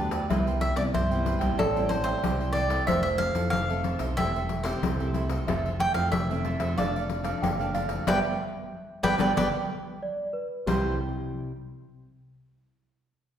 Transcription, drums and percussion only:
0.11 pandeiro medium
0.30 pandeiro medium
0.47 pandeiro soft
0.61 pandeiro medium
0.76 pandeiro medium
0.94 pandeiro medium
1.11 pandeiro soft
1.26 pandeiro medium
1.41 pandeiro medium
1.59 pandeiro medium
1.77 pandeiro soft
1.90 pandeiro medium
2.05 pandeiro medium
2.24 pandeiro medium
2.41 pandeiro soft
2.55 pandeiro medium
2.70 pandeiro medium
2.88 pandeiro medium
3.05 pandeiro soft
3.19 pandeiro medium
3.35 pandeiro medium
3.53 pandeiro medium
3.70 pandeiro soft
3.84 pandeiro medium
3.99 pandeiro medium
4.18 pandeiro medium
4.36 pandeiro soft
4.49 pandeiro medium
4.65 pandeiro medium
4.83 pandeiro medium
5.00 pandeiro soft
5.14 pandeiro medium
5.29 pandeiro medium
5.48 pandeiro medium
5.66 pandeiro soft
5.80 pandeiro soft
5.95 pandeiro medium
6.13 pandeiro medium
6.31 pandeiro soft
6.45 pandeiro medium
6.60 pandeiro medium
6.78 pandeiro medium
6.96 pandeiro soft
7.09 pandeiro medium
7.25 pandeiro medium
7.43 pandeiro medium
7.61 pandeiro soft
7.75 pandeiro medium
7.89 pandeiro medium
8.07 pandeiro loud
9.04 pandeiro loud
9.19 pandeiro medium
9.37 pandeiro medium
10.68 pandeiro loud

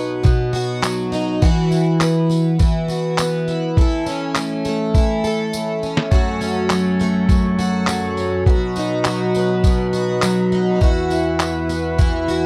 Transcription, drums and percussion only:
0.24 kick loud
0.24 tambourine soft
0.55 tambourine medium
0.83 clap loud
0.83 tambourine loud
1.13 tambourine medium
1.13 tambourine soft
1.42 kick loud
1.42 tambourine soft
1.72 tambourine medium
2.01 clap loud
2.01 tambourine medium
2.30 tambourine medium
2.60 kick loud
2.60 tambourine medium
2.89 tambourine medium
3.18 clap loud
3.18 tambourine loud
3.48 tambourine soft
3.48 tambourine medium
3.77 kick loud
4.06 tambourine medium
4.35 clap loud
4.35 tambourine medium
4.65 tambourine soft
4.65 tambourine medium
4.94 kick loud
4.94 tambourine medium
5.24 tambourine soft
5.53 tambourine loud
5.83 tambourine soft
5.97 snare medium
6.11 kick loud
6.11 tambourine soft
6.41 tambourine medium
6.70 clap loud
6.70 tambourine medium
6.99 tambourine medium
6.99 tambourine soft
7.29 kick loud
7.29 tambourine medium
7.59 tambourine medium
7.87 clap loud
7.87 tambourine medium
8.17 tambourine medium
8.17 tambourine soft
8.46 kick loud
8.76 tambourine medium
9.04 clap loud
9.04 tambourine medium
9.34 tambourine medium
9.64 kick loud
9.64 tambourine medium
9.93 tambourine medium
10.22 clap loud
10.22 tambourine loud
10.52 tambourine medium
10.81 kick loud
10.81 tambourine soft
11.11 tambourine medium
11.40 clap loud
11.40 tambourine medium
11.69 tambourine medium
11.99 kick loud
11.99 tambourine medium
12.28 tambourine medium

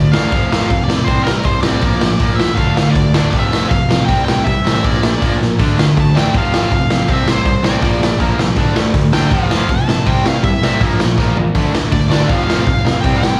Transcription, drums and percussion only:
0.13 snare loud
0.32 kick loud
0.32 open hi-hat medium
0.53 snare loud
0.70 kick loud
0.70 open hi-hat medium
0.90 snare medium
1.07 kick loud
1.07 open hi-hat medium
1.27 snare loud
1.43 kick loud
1.43 open hi-hat medium
1.63 snare loud
1.81 kick loud
1.81 open hi-hat medium
2.01 snare loud
2.20 kick loud
2.20 open hi-hat medium
2.40 snare loud
2.57 kick loud
2.57 open hi-hat medium
2.77 snare loud
2.95 kick loud
2.95 open hi-hat medium
3.14 snare loud
3.33 kick loud
3.33 open hi-hat medium
3.53 snare loud
3.71 kick loud
3.71 open hi-hat medium
3.91 snare loud
4.09 kick loud
4.09 open hi-hat medium
4.28 snare loud
4.47 kick loud
4.47 open hi-hat medium
4.67 snare loud
4.84 kick loud
4.84 open hi-hat medium
5.03 snare loud
5.22 kick loud
5.22 open hi-hat medium
5.42 snare medium
5.59 kick loud
5.59 open hi-hat medium
5.79 snare loud
5.97 kick loud
5.97 open hi-hat medium
6.17 snare loud
6.35 kick loud
6.35 open hi-hat medium
6.54 snare loud
6.72 kick loud
6.72 open hi-hat medium
6.90 snare loud
7.08 kick loud
7.08 open hi-hat soft
7.28 snare loud
7.46 kick loud
7.46 open hi-hat soft
7.64 snare loud
7.82 kick loud
7.82 open hi-hat medium
8.03 snare loud
8.20 kick loud
8.20 open hi-hat medium
8.39 snare medium
8.56 kick loud
8.56 open hi-hat medium
8.76 snare loud
8.94 kick loud
8.94 open hi-hat medium
9.13 snare loud
9.31 kick loud
9.31 open hi-hat medium
9.51 snare loud
9.69 kick loud
9.69 open hi-hat medium
9.89 snare medium
10.07 kick loud
10.07 open hi-hat medium
10.26 snare loud
10.44 kick loud
10.44 open hi-hat medium
10.63 snare loud
10.81 kick loud
10.81 open hi-hat medium
11.00 snare loud
11.18 kick loud
11.18 snare medium
11.37 floor tom medium
11.55 kick loud
11.55 open hi-hat medium
11.75 snare loud
11.92 kick loud
11.92 open hi-hat medium
12.12 snare loud
12.29 kick loud
12.29 open hi-hat medium
12.50 snare loud
12.67 kick loud
12.67 open hi-hat medium
12.87 snare medium
13.04 kick loud
13.04 open hi-hat medium
13.23 snare loud

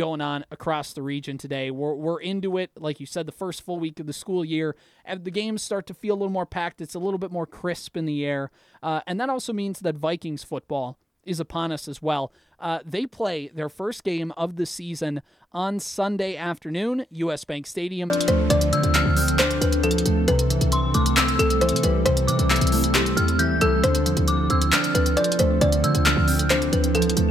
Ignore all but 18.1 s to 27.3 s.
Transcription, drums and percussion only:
18.13 closed hi-hat medium
18.21 closed hi-hat medium
18.28 closed hi-hat medium
18.50 closed hi-hat medium
18.61 closed hi-hat medium
18.73 closed hi-hat medium
18.83 closed hi-hat medium
18.94 clap loud
18.94 closed hi-hat medium
19.17 open hi-hat medium
19.28 closed hi-hat medium
19.39 clap loud
19.39 closed hi-hat medium
19.51 closed hi-hat medium
19.62 closed hi-hat medium
19.73 closed hi-hat medium
19.83 closed hi-hat medium
19.91 closed hi-hat medium
19.98 closed hi-hat medium
20.06 closed hi-hat medium
20.28 closed hi-hat medium
20.39 closed hi-hat medium
20.50 closed hi-hat medium
20.61 closed hi-hat medium
20.72 closed hi-hat medium
20.94 closed hi-hat medium
21.06 closed hi-hat medium
21.17 clap loud
21.17 closed hi-hat medium
21.28 closed hi-hat medium
21.39 closed hi-hat medium
21.50 closed hi-hat medium
21.61 closed hi-hat medium
21.69 closed hi-hat medium
21.76 closed hi-hat medium
21.83 closed hi-hat medium
22.06 closed hi-hat medium
22.17 closed hi-hat medium
22.28 closed hi-hat medium
22.39 closed hi-hat medium
22.50 clap loud
22.50 closed hi-hat medium
22.56 closed hi-hat medium
22.61 closed hi-hat medium
22.67 closed hi-hat medium
22.72 open hi-hat medium
22.84 closed hi-hat medium
22.95 clap loud
22.95 closed hi-hat medium
23.06 closed hi-hat medium
23.17 closed hi-hat medium
23.28 closed hi-hat medium
23.39 closed hi-hat medium
23.61 closed hi-hat medium
23.84 closed hi-hat medium
23.95 closed hi-hat medium
24.06 closed hi-hat medium
24.17 closed hi-hat medium
24.28 closed hi-hat medium
24.50 closed hi-hat medium
24.62 closed hi-hat medium
24.72 clap loud
24.72 closed hi-hat medium
24.84 closed hi-hat medium
24.95 closed hi-hat medium
25.06 closed hi-hat medium
25.17 closed hi-hat medium
25.24 closed hi-hat medium
25.32 closed hi-hat medium
25.39 closed hi-hat medium
25.61 closed hi-hat medium
25.72 closed hi-hat medium
25.84 closed hi-hat medium
25.95 closed hi-hat medium
26.05 clap loud
26.05 closed hi-hat medium
26.28 open hi-hat medium
26.39 closed hi-hat medium
26.50 clap loud
26.50 closed hi-hat medium
26.62 closed hi-hat medium
26.73 closed hi-hat medium
26.84 closed hi-hat medium
26.95 closed hi-hat medium
27.02 closed hi-hat medium
27.10 closed hi-hat medium
27.17 closed hi-hat medium

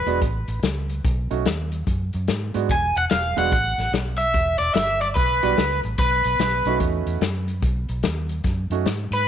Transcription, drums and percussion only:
0.07 closed hi-hat medium
0.22 kick loud
0.22 closed hi-hat medium
0.48 closed hi-hat medium
0.63 snare loud
0.63 closed hi-hat medium
0.90 closed hi-hat medium
1.04 kick loud
1.04 closed hi-hat medium
1.31 closed hi-hat soft
1.46 snare loud
1.46 closed hi-hat medium
1.72 closed hi-hat medium
1.87 kick loud
1.87 closed hi-hat medium
2.13 closed hi-hat medium
2.28 snare loud
2.28 closed hi-hat medium
2.54 closed hi-hat medium
2.69 kick loud
2.69 closed hi-hat medium
2.95 closed hi-hat soft
3.10 snare loud
3.10 closed hi-hat medium
3.37 snare soft
3.37 closed hi-hat soft
3.52 kick loud
3.52 closed hi-hat medium
3.79 snare soft
3.79 closed hi-hat medium
3.93 snare medium
3.93 closed hi-hat medium
4.19 closed hi-hat medium
4.34 kick loud
4.34 closed hi-hat medium
4.60 closed hi-hat medium
4.75 snare loud
4.75 closed hi-hat medium
5.01 closed hi-hat medium
5.17 kick loud
5.17 closed hi-hat medium
5.43 closed hi-hat medium
5.57 snare loud
5.57 closed hi-hat medium
5.83 closed hi-hat soft
5.98 kick loud
5.98 closed hi-hat medium
6.24 closed hi-hat medium
6.39 snare loud
6.39 closed hi-hat medium
6.65 closed hi-hat medium
6.80 kick loud
6.80 closed hi-hat medium
7.07 closed hi-hat medium
7.21 snare loud
7.21 closed hi-hat medium
7.48 closed hi-hat medium
7.62 kick loud
7.62 closed hi-hat medium
7.89 closed hi-hat medium
8.03 snare loud
8.03 closed hi-hat medium
8.29 closed hi-hat medium
8.44 kick loud
8.44 snare soft
8.44 closed hi-hat medium
8.71 closed hi-hat medium
8.86 snare loud
8.86 closed hi-hat medium
9.12 closed hi-hat medium

